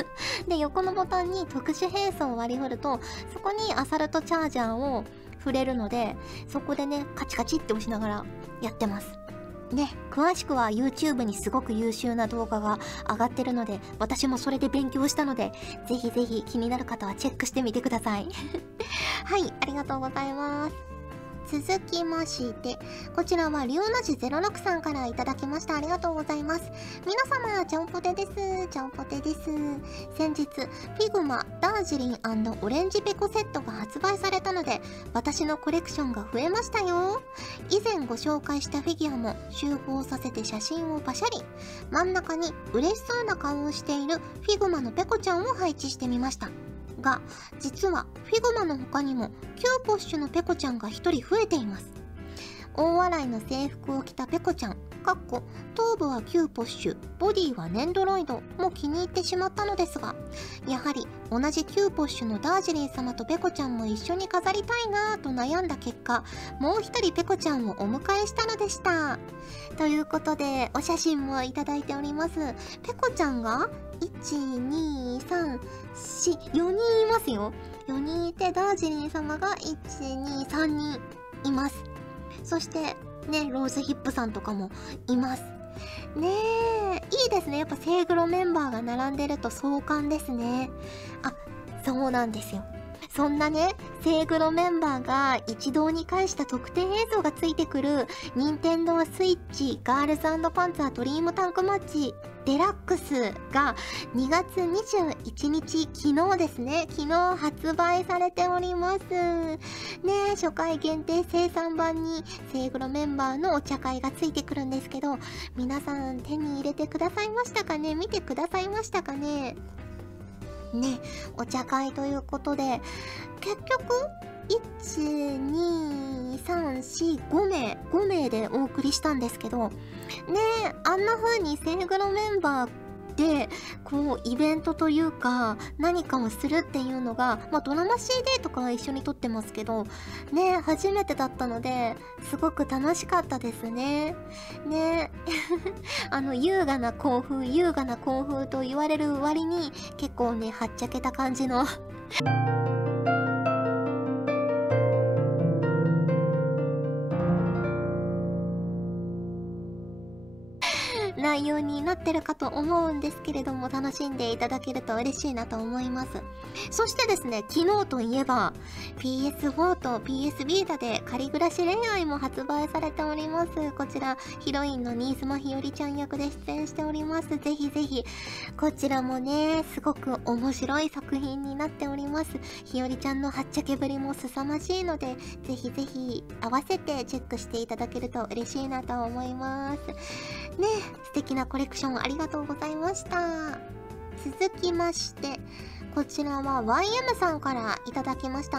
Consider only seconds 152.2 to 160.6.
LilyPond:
\new Staff \with { instrumentName = "Harp" } { \time 6/8 \key bes \lydian \tempo 4. = 42 << { <bes' d'' g''>4 f''8 e''4 d''8 | c''4 bes'8 c''4. | <bes,, f, f a d' f' d''>2. | } \\ { <bes, d'>16 bes'16 c'16 d'16 c'16 bes'16 c'16 bes'16 d'16 c'16 d'16 bes'16 | bes,16 c'16 d16 e16 c'16 bes'16 c'16 bes'16 d'16 c'16 d'16 bes'16~ | bes'2. | } >> }